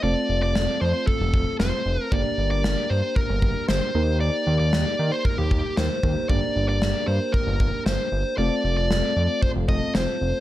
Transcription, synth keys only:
X:1
M:4/4
L:1/8
Q:1/4=115
K:Gm
V:1 name="Synth keys"
[A,CFA]8 | [B,DGB]6- [B,DGB] [B,EGB]- | [B,EGB]6- [B,EGB] [B,EGB] | [B,DGB]8 |
[A,CFA]4- [A,CFA] [A,CFA]3 |]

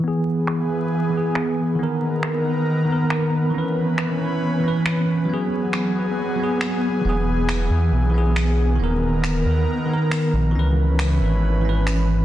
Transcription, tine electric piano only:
X:1
M:4/4
L:1/8
Q:"Swing 16ths" 1/4=137
K:Elyd
V:1 name="Tine electric piano"
[E,B,G]4- [E,B,G] [E,B,G]3 | [D,B,A]4- [D,B,A] [D,B,A]3 | [E,CB]4- [E,CB] [E,CB]3 | [F,B,G]4- [F,B,G] [F,B,G]3 |
[E,B,G]4- [E,B,G] [E,B,G]3 | [D,B,A]4- [D,B,A] [D,B,A]3 | [E,CB]4- [E,CB] [E,CB]3 |]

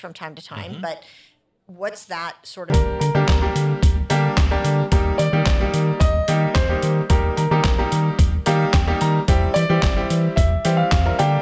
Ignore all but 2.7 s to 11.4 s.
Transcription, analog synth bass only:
X:1
M:4/4
L:1/16
Q:1/4=110
K:Eblyd
V:1 name="Analog synth bass" clef=bass
D,2 D, D, D,,2 D,2 D,,2 D,2 D,,2 D,2 | E,,2 E, E, B,,,2 E,2 E,,2 E,2 E,,2 E,2 | E,,2 E, E, B,,,2 E,2 E,,2 E,2 E,,2 E,2 | =E,,2 =E, E, G,,,2 E,2 E,,2 E,2 E,,2 D,2 |]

